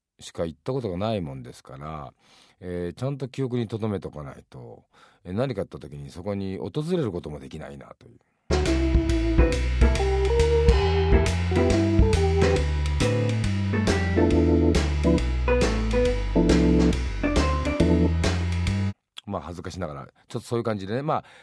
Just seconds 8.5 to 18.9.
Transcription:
Already playing: tonewheel organ D2
8.51 tonewheel organ F#4, snare
8.65 tonewheel organ C2 E4, kick, snare, hi-hat pedal, ride
8.95 kick
9.09 tonewheel organ A1, kick, ride
9.38 hollow-body jazz guitar D3 C4 F#4 B4, kick
9.52 tonewheel organ B1, kick, hi-hat pedal, ride
9.81 hollow-body jazz guitar A#3 E4 A4, kick, ride
9.95 tonewheel organ C2, kick, ride
9.99 tonewheel organ G4
10.25 ride
10.30 tonewheel organ A#4
10.39 tonewheel organ D2, kick, hi-hat pedal, ride
10.68 kick, crash
10.74 tonewheel organ G4
10.82 tonewheel organ E2
11.12 hollow-body jazz guitar A#3 E4 A4, kick
11.26 tonewheel organ F2, kick, hi-hat pedal, ride
11.51 tonewheel organ F#4
11.55 hollow-body jazz guitar F3 B3 E4, tonewheel organ G4, ride
11.70 tonewheel organ G2, kick, snare, ride
11.74 tonewheel organ E4
11.99 tonewheel organ A4, kick
12.13 tonewheel organ E2 G4, kick, hi-hat pedal, ride
12.41 hollow-body jazz guitar D3 C4 F#4 B4, snare, ride
12.56 tonewheel organ D2, kick, ride
12.86 ride
13.00 tonewheel organ A2, hollow-body jazz guitar D3 C4 F#4 B4, kick, hi-hat pedal, ride
13.29 ride
13.44 tonewheel organ G2, kick, ride
13.73 hollow-body jazz guitar A3 A4
13.87 tonewheel organ F2, hollow-body jazz guitar G3 G4, kick, snare, hi-hat pedal, ride
14.16 hollow-body jazz guitar A3 A4, tonewheel organ B3 D4 E4 F4 A4
14.30 tonewheel organ E2, kick, ride
14.74 tonewheel organ D2, kick, snare, hi-hat pedal, ride
15.03 tonewheel organ F3 B3 D4 E4 B4, ride
15.18 tonewheel organ B1, kick, ride
15.48 hollow-body jazz guitar B3 B4
15.61 tonewheel organ A1, hollow-body jazz guitar A3 A4, kick, snare, hi-hat pedal, ride
15.91 hollow-body jazz guitar B3 B4, ride
16.05 tonewheel organ G1, kick, ride
16.35 tonewheel organ F3 B3 D4 E4 A4
16.49 tonewheel organ C2, kick, snare, hi-hat pedal, ride
16.79 snare
16.93 tonewheel organ B1, kick, ride
17.06 tonewheel organ G1
17.21 tonewheel organ F1, hollow-body jazz guitar D4 D5
17.36 tonewheel organ D2, hollow-body jazz guitar C4 C5, kick, snare, hi-hat pedal, ride
17.64 tonewheel organ D2, hollow-body jazz guitar D4 D5, ride
17.80 tonewheel organ E2 F3 B3 D4 E4 A4, kick, ride
18.23 tonewheel organ F2, kick, snare, hi-hat pedal, ride
18.52 ride
18.67 tonewheel organ G2, kick, ride

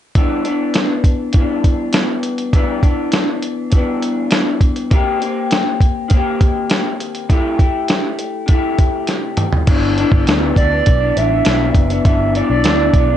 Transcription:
0.15 clean electric guitar G2 E3 B3 D4, kick, closed hi-hat
0.44 clean electric guitar E3 B3 D4, closed hi-hat
0.74 snare, closed hi-hat
1.04 kick, closed hi-hat
1.32 clean electric guitar G2 E3, kick, closed hi-hat
1.38 clean electric guitar B3 D4
1.64 kick, closed hi-hat
1.93 snare, closed hi-hat
2.23 closed hi-hat
2.38 closed hi-hat
2.53 clean electric guitar G2 E3 B3 D4, kick, closed hi-hat
2.83 clean electric guitar E3 B3 D4, kick, closed hi-hat
3.12 snare, closed hi-hat
3.43 closed hi-hat
3.70 clean electric guitar G2 E3, kick, closed hi-hat
3.76 clean electric guitar B3 D4
4.02 closed hi-hat
4.31 snare, closed hi-hat
4.61 kick, closed hi-hat
4.76 closed hi-hat
4.90 clean electric guitar D#3 A#3 C4 G4, kick, closed hi-hat
5.20 clean electric guitar C4 G4, closed hi-hat
5.24 clean electric guitar A#3
5.51 snare, closed hi-hat
5.81 kick, closed hi-hat
6.08 clean electric guitar D#3 A#3, kick, closed hi-hat
6.14 clean electric guitar C4 G4
6.41 kick, closed hi-hat
6.70 snare, closed hi-hat
7.00 closed hi-hat
7.15 closed hi-hat
7.29 clean electric guitar C3 A3 E4 G4, kick, closed hi-hat
7.58 clean electric guitar A3 E4 G4, kick, closed hi-hat
7.88 snare, closed hi-hat
8.19 closed hi-hat
8.46 clean electric guitar C3 A3, kick, closed hi-hat
8.52 clean electric guitar E4 G4
8.78 kick, closed hi-hat
9.07 snare, closed hi-hat
9.37 closed hi-hat, mid tom
9.53 floor tom
9.67 picked electric bass G1, clean electric guitar G2 E3 B3 D4, kick, closed hi-hat, crash
9.96 clean electric guitar G2 E3 B3 D4, closed hi-hat
10.12 picked electric bass G1, clean electric guitar B3 D4, kick
10.16 clean electric guitar E3
10.27 picked electric bass D2, clean electric guitar G2 E3 B3 D4, snare, closed hi-hat
10.56 picked electric bass D2, clean electric guitar G2 E3 B3, soft synth lead D5, kick, closed hi-hat
10.60 clean electric guitar D4
10.71 clean electric guitar E3 B3 D4
10.86 picked electric bass B1, kick, closed hi-hat
11.01 clean electric guitar E3 B3 D4
11.16 picked electric bass A1, clean electric guitar G2 E3 B3 D4, soft synth lead E5, closed hi-hat
11.30 clean electric guitar B3 D4
11.34 clean electric guitar E3
11.45 picked electric bass B1, clean electric guitar G2 E3 B3, snare, closed hi-hat
11.49 clean electric guitar D4
11.75 picked electric bass F#1, kick, closed hi-hat
11.90 clean electric guitar B3 D4, closed hi-hat
11.94 clean electric guitar E3
12.04 picked electric bass G1, clean electric guitar G2 E3 B3 D4, soft synth lead E5, kick, closed hi-hat
12.33 clean electric guitar G2 E3 B3, soft synth lead D5, closed hi-hat
12.37 clean electric guitar D4
12.50 picked electric bass B1, clean electric guitar E3 B3 D4
12.64 picked electric bass D2, clean electric guitar G2 E3 B3 D4, snare, closed hi-hat
12.93 picked electric bass B1, clean electric guitar G2 E3 B3, kick, closed hi-hat
12.98 clean electric guitar D4
13.10 clean electric guitar B3 D4

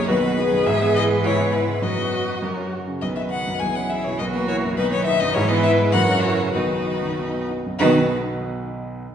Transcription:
Already playing: grand piano B1 F#2 A#3 E4, cello F#3, violin A#4
0.08 grand piano B1, cello D#3, viola F#4, violin B4
0.23 grand piano B3
0.38 grand piano D#4, viola G#4
0.52 grand piano F#2
0.66 grand piano G#2, cello E3, violin B4 E5
0.81 grand piano B3
0.96 grand piano E4, violin D#5
1.09 grand piano G#3
1.24 grand piano G#2, viola E4, violin C#5
1.38 grand piano B3
1.53 grand piano E4, violin B4
1.67 grand piano G#3
1.82 grand piano F#2, cello F#3, viola F#4, violin B4 D#5
1.98 grand piano B3
2.13 grand piano F#4
2.28 grand piano F#3
2.42 grand piano F#2, cello F#3, violin A#4
2.57 grand piano C#4
2.72 grand piano F#4
2.88 grand piano C#3
3.01 grand piano B1, cello D#3, violin B4 D#5
3.16 grand piano D#4, violin E5
3.30 grand piano F#4, violin F#5
3.47 grand piano F#2
3.60 grand piano B1, cello E3, viola E4, violin G#4 G#5
3.76 grand piano C#4, violin F#5
3.90 grand piano E4, violin E5
4.05 grand piano B2, violin C#5
4.19 grand piano B1, viola F#4, violin A#4 D#5
4.34 grand piano A#3, violin B4
4.48 grand piano E4, violin C#5
4.64 grand piano F#2
4.77 grand piano B1, cello D#3, viola D#4, violin B4
4.92 grand piano B3, violin C#5
5.05 grand piano D#4, violin E5
5.20 grand piano F#2, violin D#5
5.34 grand piano G#2, cello E3, viola E4, violin B4 C#5
5.49 grand piano B3, violin D#5
5.63 grand piano E4, violin E5
5.80 grand piano G#3
5.92 grand piano F#2, cello E3, viola F#4, violin A#4 F#5
6.09 grand piano C#4
6.22 grand piano E4, violin C#5
6.40 grand piano C#3
6.53 grand piano B1, cello D#3, viola D#4, violin F#4 B4
6.71 grand piano B3
6.87 grand piano D#4
7.02 grand piano F#2
7.19 grand piano B1
7.35 grand piano B3
7.50 grand piano D#4
7.66 grand piano F#2
7.79 grand piano B1 B2 B3 D#4 B4 D#5, cello D#3, viola B3, violin F#4 B4

